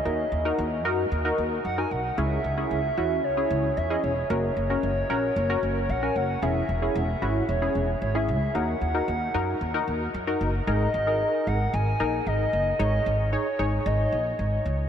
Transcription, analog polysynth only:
X:1
M:4/4
L:1/16
Q:1/4=113
K:D#phr
V:1 name="Analog polysynth"
[DFA]2 z [DFA]2 z [DFA]2 z [DFA]2 z2 [DFA]2 z | [CEG]2 z [CEG]2 z [CEF]2 z [CEG]2 z2 [CEG]2 z | [CFA]2 z [CFA]2 z [CFA]2 z [CFA]2 z2 [CFA]2 z | [CEG]2 z [CEG]2 z [CEF]2 z [CEG]2 z2 [CEG]2 z |
[DFA]2 z [DFA]2 z [DFA]2 z [DFA]2 z2 [DFA]2 z | [DGA]2 z [DGA]4 z3 [DGA]3 z3 | [DGc]2 z2 [DGc] z [DGc]4 z6 |]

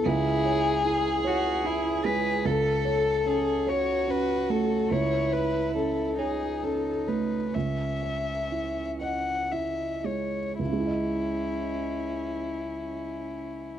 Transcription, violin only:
X:1
M:6/8
L:1/8
Q:3/8=46
K:C#m
V:1 name="Violin"
G3 F E G | A3 c B A | c B A G A B | e3 f e c |
E6 |]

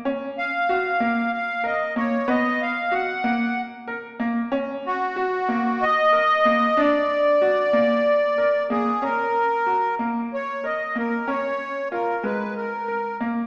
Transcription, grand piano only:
X:1
M:7/8
L:1/8
Q:1/4=93
K:Bbphr
V:1 name="Grand piano"
D2 G B,2 B B, | =B,2 ^F _B,2 B B, | D2 G B,2 B B, | =D2 G B,2 B B, |
D2 G B,2 B B, | D2 F A,2 B B, |]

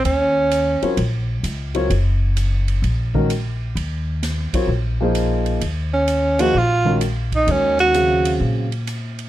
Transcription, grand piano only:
X:1
M:4/4
L:1/8
Q:"Swing" 1/4=129
K:Ebdor
V:1 name="Grand piano"
z3 [G,CFBd] z3 [G,CFBd] | z4 z [E,A,DGB] z2 | z3 [G,CFBd] z [F,B,EAc]3 | z3 [F,B,EAc] z [E,A,DGB] z2 |
[E,A,DGB]2 [D,G,CAf]3 z3 |]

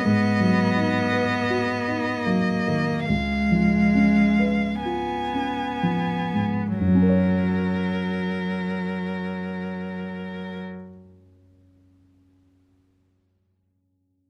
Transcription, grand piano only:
X:1
M:4/4
L:1/16
Q:1/4=32
K:F#
V:1 name="Grand piano"
G,, F, D B F D F, D, C,, E, C B E C E, G,, | [F,,F,CAc]16 |]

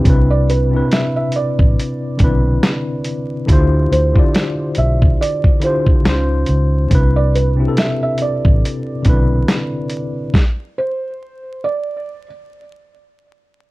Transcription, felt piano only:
X:1
M:4/4
L:1/16
Q:"Swing 16ths" 1/4=70
K:C
V:1 name="Felt piano"
z d B2 e e d8- d2 | z2 c4 e2 d2 c2 z4 | z d B2 e e d8- d2 | z2 c4 d3 z6 z |]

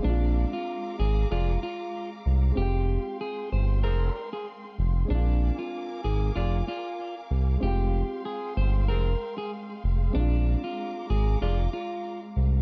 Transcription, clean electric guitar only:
X:1
M:4/4
L:1/16
Q:"Swing 16ths" 1/4=95
K:Bbmix
V:1 name="Clean electric guitar"
D3 F3 A2 F2 F3 z3 | G4 A2 c2 B3 A z4 | D3 F3 A2 F2 F3 z3 | G4 A2 c2 B3 A z4 |
D3 F3 A2 F2 F3 z3 |]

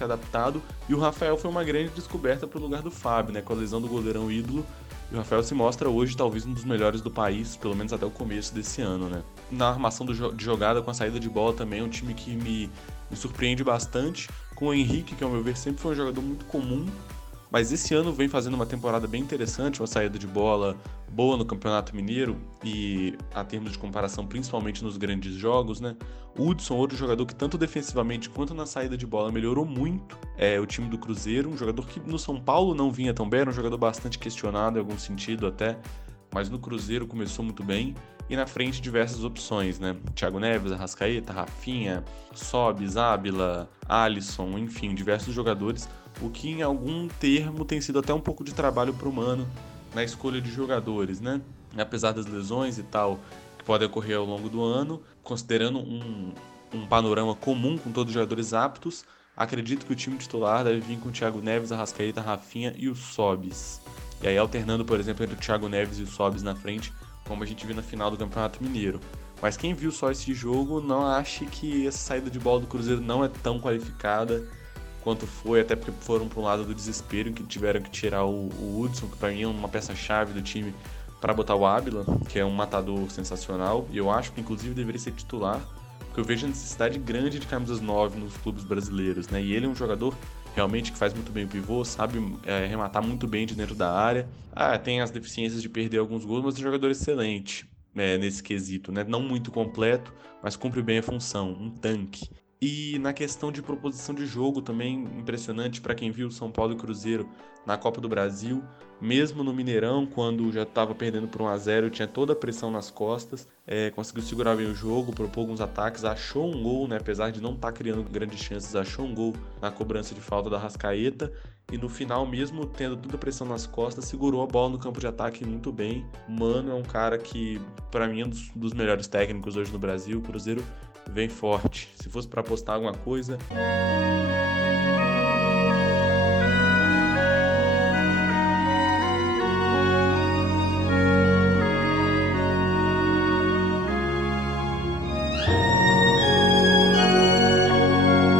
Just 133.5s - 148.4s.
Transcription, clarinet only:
X:1
M:4/4
L:1/8
Q:1/4=81
K:F#
V:1 name="Clarinet"
c2 c2 d2 c2 | B2 c2 B D2 E | F3 z A2 G2 | F4 G2 z2 |
z4 d c f e |]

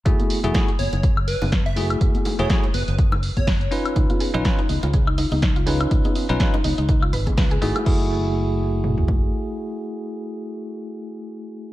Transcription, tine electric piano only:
X:1
M:4/4
L:1/16
Q:"Swing 16ths" 1/4=123
K:F#dor
V:1 name="Tine electric piano"
[A,EFG]3 [A,EFG] [A,EFG] z8 z [A,EFG]2- | [A,EFG]3 [A,EFG] [A,EFG] z8 z [CD^EB]2- | [CD^EB]3 [CDEB] [CDEB] z8 z [CDEB]2- | [CD^EB]3 [CDEB] [CDEB] z8 z [A,=EFG]2 |
[A,EFG]16- | [A,EFG]16 |]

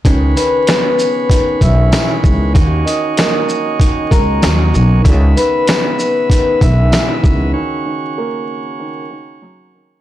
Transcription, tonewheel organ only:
X:1
M:4/4
L:1/8
Q:"Swing 16ths" 1/4=96
K:C#dor
V:1 name="Tonewheel organ"
[CB]8 | [CF]8 | [B,e]8 | [CF]8 |]
V:2 name="Tonewheel organ" clef=bass
C,8 | D,8 | C,8- | C,8 |]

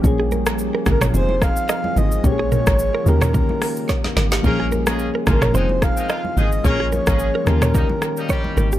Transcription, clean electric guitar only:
X:1
M:4/4
L:1/16
Q:"Swing 16ths" 1/4=109
K:Bbdor
V:1 name="Clean electric guitar"
z A B z2 B z d c2 z2 e2 z2 | z A B z2 B z d B2 z2 d z B G | z A B z2 B z d c2 z2 e2 z2 | z A B z2 B z d B2 z2 d z B G |]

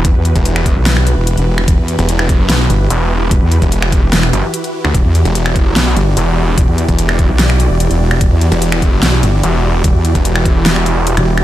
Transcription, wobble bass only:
X:1
M:4/4
L:1/16
Q:1/4=147
K:Em
V:1 name="Wobble bass" clef=bass
E,,, E,,2 z4 B,,,4 E,,,2 E,,,3 | E,,, E,,2 z6 z G,,,2 z4 | E,,, E,,2 z4 E,,,3 z6 | E,,, E,,2 z6 z G,,,2 z4 |
E,,, E,,2 z4 B,,,4 E,,,2 E,,,3 | E,,, E,,2 z6 z G,,,2 z4 | E,,, E,,2 z8 z2 E,,,3 |]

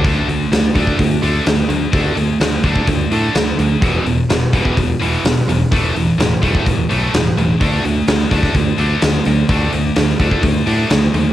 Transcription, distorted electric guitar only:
X:1
M:4/4
L:1/8
Q:1/4=127
K:Ddor
V:1 name="Distorted electric guitar" clef=bass
[D,A,D] [D,A,] [D,A,] [D,A,D] [D,A,] [D,A,D] [D,A,] [D,A,] | [D,A,D] [D,A,] [D,A,] [D,A,D] [D,A,] [D,A,D] [D,A,] [D,A,] | [E,,B,,E,] [E,,B,,] [E,,B,,] [E,,B,,E,] [E,,B,,] [E,,B,,E,] [E,,B,,] [E,,B,,] | [A,,E,A,] [A,,E,] [A,,E,] [A,,E,A,] [A,,E,] [A,,E,A,] [A,,E,] [A,,E,] |
[D,A,D] [D,A,] [D,A,] [D,A,D] [D,A,] [D,A,D] [D,A,] [D,A,] | [D,A,D] [D,A,] [D,A,] [D,A,D] [D,A,] [D,A,D] [D,A,] [D,A,] |]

